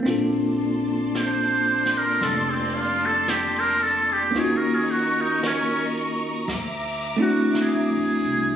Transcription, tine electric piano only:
X:1
M:4/4
L:1/8
Q:"Swing" 1/4=56
K:Bb
V:1 name="Tine electric piano"
[B,CDFA]8 | [B,_DEF_G]4 z [A,C=D=E^F]3 |]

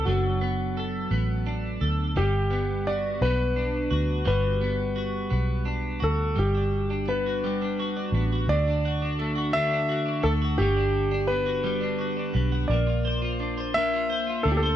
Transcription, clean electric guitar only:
X:1
M:6/8
L:1/16
Q:3/8=57
K:Glyd
V:1 name="Clean electric guitar"
[F,B,DA]2 B,2 A2 B,2 D2 A2 | G,2 B,2 F2 B,2 D2 F2 | [G,F]2 B,2 F2 B,2 D2 F2 | G, D2 D B, F G, D F D B, F |
D, D F D A, F D, D F D A, F | G, D2 D B, F G, D F D B, F | _B, =F =c F D c B, F c F D c |]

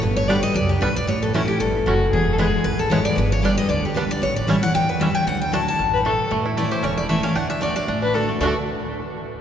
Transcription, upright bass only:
X:1
M:4/4
L:1/8
Q:"Swing" 1/4=229
K:D
V:1 name="Upright bass" clef=bass
G,,,4 C,,2 B,,,2 | A,,,4 G,,,2 F,,,2 | E,,,4 A,,,2 ^G,,,2 | G,,,4 D,,4 |
A,,,4 E,,4 | D,,4 A,,,4 | A,,,4 E,,,4 | D,,4 A,,,4 |
D,, z6 z |]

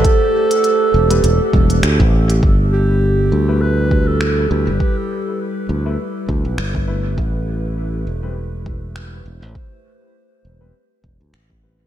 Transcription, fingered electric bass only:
X:1
M:4/4
L:1/16
Q:"Swing 16ths" 1/4=101
K:Gmix
V:1 name="Fingered electric bass" clef=bass
z6 E,,,2 E,,, z E,,,2 D,, A,,,3 | G,,,6 D,,8 D,, G,,, | z6 D,,2 z2 D,, B,,, G,,,4 | A,,,6 E,,,8 E,,, A,,, |
z6 E,,,2 z2 E,,, D,, A,,,4 |]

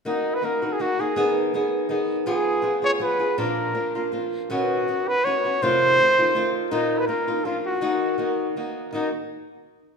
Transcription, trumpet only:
X:1
M:3/4
L:1/16
Q:"Swing" 1/4=162
K:Ebm
V:1 name="Trumpet"
E3 c B3 A G2 A2- | A2 z8 z2 | A6 d2 c4 | B8 z4 |
^F6 =B2 ^c4 | =c8- c2 z2 | E3 c B4 F z G2- | G8 z4 |
E2 z8 z2 |]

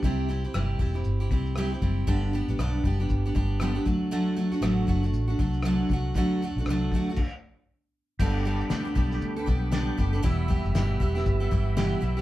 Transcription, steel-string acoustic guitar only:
X:1
M:4/4
L:1/16
Q:"Swing 16ths" 1/4=118
K:G
V:1 name="Steel-string acoustic guitar"
[C,G,CEG]2 [G,CEG] [CEG] [C,G,CEG]2 [G,CEG] [CEG]2 [CEG] [G,CEG]2 [C,G,CEG] [CEG] [G,CEG]2 | [G,,D,G,B,DG]2 [G,B,DG] [G,B,DG] [G,,D,G,B,DG]2 [G,B,DG] [G,B,DG]2 [G,B,DG] [G,B,DG]2 [G,,D,G,B,DG] [G,B,DG] [F,A,DF]2 | [D,F,A,DF]2 [F,A,DF] [A,DF] [D,F,A,DF]2 [F,A,DF] [A,DF]2 [A,DF] [F,A,DF]2 [D,F,A,DF]2 [F,A,DF]2 | [D,F,A,DF]2 [F,A,DF] [A,DF] [D,F,A,DF]2 [F,A,DF] [A,DF] z8 |
[G,B,DA]2 [G,B,DA]2 [G,B,DA] [B,DA] [G,B,DA]3 [B,DA] [G,B,DA]2 [G,B,DA]2 [G,B,DA] [B,DA] | [E,,B,,E,G,B,G]2 [E,G,B,G]2 [E,,B,,E,G,B,G]2 [E,G,B,G] [E,G,B,G]2 [E,G,B,G] [E,G,B,G]2 [E,,B,,E,G,B,G]2 [E,G,B,G] [G,B,G] |]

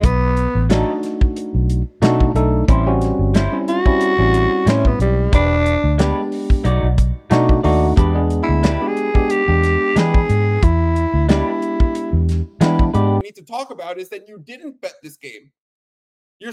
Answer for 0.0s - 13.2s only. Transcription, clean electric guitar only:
X:1
M:4/4
L:1/8
Q:"Swing 16ths" 1/4=91
K:Bdor
V:1 name="Clean electric guitar"
z2 [F,D^DA] z3 [F,=D^DA] z | [=G,CE^B] z [G,CEB] z3 [G,CEB] z | [G,D=GB] z [^G,D=GB] z [A,^DF=d] z [A,^DF=d] [^DF=d] | [G,D=GB] z [^G,D=GB] z3 [^G,D=GB] z |
z2 [G,D=GB] z3 [^G,D=GB] [DGB] |]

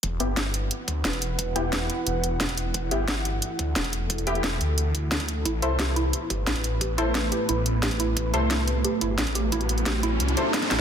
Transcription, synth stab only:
X:1
M:4/4
L:1/8
Q:1/4=177
K:Em
V:1 name="Synth stab"
z [B,EG] z6 | z [B,EG] z6 | z [B,EG] z6 | z [B,EG] z6 |
z [EAc] z6 | z [EAc] z6 | z [EAc] z6 | z4 z [EAc] z2 |]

